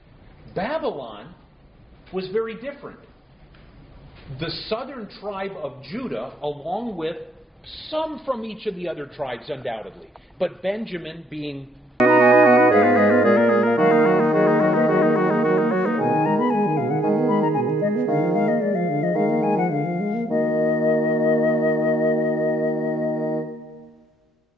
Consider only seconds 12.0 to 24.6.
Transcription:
12.00 12.72 B2 medium
12.00 12.74 D#5 medium
12.06 12.19 D#4 soft
12.06 12.18 B4 soft
12.06 12.23 A#5 medium
12.19 12.35 B3 soft
12.19 12.34 F#4 soft
12.19 12.48 G#5 medium
12.32 12.48 D#4 soft
12.32 12.46 B4 soft
12.44 12.61 B3 soft
12.44 12.59 F#4 soft
12.44 12.72 F#5 medium
12.58 12.71 D#4 soft
12.58 12.70 B4 soft
12.70 13.26 G#2 soft
12.70 12.86 G#3 soft
12.70 12.85 G#4 soft
12.70 13.24 B4 medium
12.70 13.00 F5 medium
12.83 12.99 B3 soft
12.83 12.98 F4 soft
12.96 13.13 G#3 soft
12.96 13.12 G#4 soft
12.96 13.26 D#5 medium
13.10 13.24 B3 soft
13.10 13.24 F4 soft
13.25 13.77 A#2 soft
13.25 13.39 G#3 soft
13.25 13.39 G#4 soft
13.25 13.58 A#4 soft
13.25 13.64 D5 medium
13.37 13.52 A#3 soft
13.37 13.51 A#4 soft
13.50 13.67 G#3 soft
13.50 13.65 G#4 soft
13.64 13.78 A#3 soft
13.64 13.77 A#4 soft
13.64 13.77 F5 soft
13.78 15.68 D#3 soft
13.78 13.93 F#3 soft
13.78 13.93 F#4 soft
13.78 14.24 A#4 soft
13.78 14.13 F5 medium
13.91 14.07 A#3 soft
13.91 14.07 D#4 soft
14.05 14.21 F#3 soft
14.05 14.21 F#4 soft
14.20 14.33 A#3 soft
14.20 14.33 D#4 soft
14.33 14.49 F#3 soft
14.33 14.49 F#4 soft
14.33 14.61 G#4 soft
14.33 15.40 D#5 soft
14.47 14.63 A#3 soft
14.47 14.62 D#4 soft
14.60 14.77 F#3 soft
14.60 14.75 F#4 soft
14.60 14.77 A#4 soft
14.74 14.89 A#3 soft
14.74 14.88 D#4 soft
14.74 14.90 B4 soft
14.88 15.05 F#3 soft
14.88 15.04 F#4 soft
14.88 15.17 G#4 soft
15.02 15.19 A#3 soft
15.02 15.18 D#4 soft
15.15 15.34 F#3 soft
15.15 15.29 F#4 soft
15.15 15.32 F#4 soft
15.30 15.45 A#3 soft
15.30 15.43 D#4 soft
15.30 15.45 G#4 soft
15.44 15.62 F#3 soft
15.44 15.59 F#4 soft
15.44 15.70 A#4 soft
15.58 15.75 A#3 soft
15.58 15.73 D#4 soft
15.71 15.90 F#3 soft
15.71 15.87 F#4 soft
15.71 15.87 C#5 soft
15.85 16.00 A#3 soft
15.85 15.99 D#4 soft
15.85 15.97 B4 soft
15.97 16.15 B2 soft
15.97 16.42 D#3 soft
15.97 19.96 G#4 soft
15.97 16.27 G#5 medium
16.13 16.29 D#3 soft
16.26 16.42 G#3 soft
16.26 16.38 A#5 medium
16.39 16.56 B3 soft
16.39 16.52 B5 medium
16.50 16.68 G#3 soft
16.50 16.79 G#5 medium
16.67 16.81 D#3 soft
16.77 16.93 B2 soft
16.77 16.92 F5 medium
16.90 17.04 D#3 soft
16.90 17.01 F#5 soft
17.02 17.47 D#3 soft
17.02 17.19 G#3 soft
17.02 17.08 G#5 medium
17.18 17.32 B3 soft
17.28 17.44 G#3 soft
17.28 17.42 B5 medium
17.42 17.59 D#3 soft
17.42 17.48 A#5 medium
17.54 17.70 B2 soft
17.54 17.60 G#5 medium
17.68 17.84 D#3 soft
17.82 17.97 G#3 soft
17.82 17.88 D#5 soft
17.96 18.08 B3 soft
18.08 18.23 D3 soft
18.08 18.52 D#3 soft
18.08 18.33 F5 medium
18.22 18.37 F3 soft
18.34 18.51 G#3 soft
18.34 18.50 F5 medium
18.48 18.63 A#3 soft
18.48 18.62 D#5 medium
18.61 18.78 G#3 soft
18.61 18.77 D5 medium
18.75 18.91 F3 soft
18.75 19.05 F5 medium
18.89 19.05 D3 soft
19.03 19.15 F3 soft
19.03 19.18 D#5 medium
19.14 19.61 D#3 soft
19.14 19.30 G#3 soft
19.14 19.45 F5 medium
19.29 19.44 A#3 soft
19.42 19.58 G#3 soft
19.42 19.57 G#5 soft
19.57 19.72 F3 soft
19.57 19.71 F#5 soft
19.71 19.86 D3 soft
19.71 20.29 F5 soft
19.85 20.02 F3 soft
20.00 20.15 G#3 soft
20.14 20.28 A#3 soft
20.28 23.41 D#3 soft
20.28 23.39 A#3 soft
20.28 23.40 F#4 soft
20.28 23.41 D#5 soft

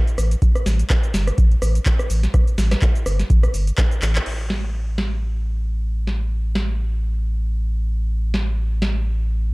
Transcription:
0.07 closed hi-hat soft
0.07 shaker soft
0.18 0.35 A1 loud
0.18 cross-stick medium
0.18 open hi-hat loud
0.18 shaker medium
0.31 closed hi-hat medium
0.31 shaker soft
0.42 kick loud
0.42 closed hi-hat medium
0.42 shaker soft
0.55 cross-stick medium
0.55 closed hi-hat soft
0.55 shaker soft
0.66 0.83 A1 loud
0.66 snare medium
0.66 open hi-hat loud
0.66 shaker medium
0.80 closed hi-hat medium
0.80 shaker soft
0.90 kick loud
0.90 cross-stick medium
0.90 clap loud
0.90 closed hi-hat medium
0.90 shaker soft
1.03 closed hi-hat soft
1.03 shaker soft
1.14 1.31 G1 loud
1.14 snare medium
1.14 open hi-hat loud
1.14 shaker medium
1.28 cross-stick medium
1.28 closed hi-hat medium
1.28 shaker soft
1.38 1.55 A1 medium
1.38 kick loud
1.38 closed hi-hat medium
1.38 shaker soft
1.51 closed hi-hat soft
1.62 1.79 A1 loud
1.62 cross-stick medium
1.62 open hi-hat loud
1.62 shaker medium
1.75 closed hi-hat medium
1.75 shaker soft
1.86 kick medium
1.86 clap loud
1.86 closed hi-hat medium
1.86 shaker soft
1.99 cross-stick medium
1.99 closed hi-hat soft
1.99 shaker soft
2.10 2.27 A1 loud
2.10 open hi-hat loud
2.10 shaker medium
2.23 snare soft
2.23 closed hi-hat medium
2.23 shaker soft
2.34 kick loud
2.34 cross-stick medium
2.34 closed hi-hat medium
2.34 shaker soft
2.47 closed hi-hat soft
2.47 shaker soft
2.58 2.75 A1 loud
2.58 snare medium
2.58 open hi-hat loud
2.58 shaker medium
2.71 cross-stick medium
2.71 snare medium
2.71 closed hi-hat medium
2.71 shaker soft
2.82 kick loud
2.82 clap loud
2.82 closed hi-hat medium
2.82 shaker soft
2.95 closed hi-hat soft
2.95 shaker soft
3.06 3.23 G1 loud
3.06 cross-stick medium
3.06 open hi-hat loud
3.06 shaker medium
3.19 snare soft
3.19 closed hi-hat medium
3.19 shaker soft
3.30 3.47 A1 medium
3.30 kick loud
3.30 closed hi-hat medium
3.30 shaker soft
3.43 cross-stick medium
3.43 closed hi-hat soft
3.43 shaker soft
3.54 3.71 G1 loud
3.54 open hi-hat loud
3.54 shaker medium
3.67 closed hi-hat medium
3.67 shaker soft
3.78 kick loud
3.78 cross-stick medium
3.78 clap loud
3.78 closed hi-hat medium
3.78 shaker soft
3.91 closed hi-hat soft
3.91 shaker soft
4.02 4.19 A1 loud
4.02 clap medium
4.02 open hi-hat loud
4.02 shaker medium
4.15 clap loud
4.15 closed hi-hat medium
4.15 shaker soft
4.26 9.53 A1 medium
4.26 crash medium
4.50 snare medium
4.98 snare medium
6.07 snare soft
6.55 snare medium
8.34 snare medium
8.82 snare medium

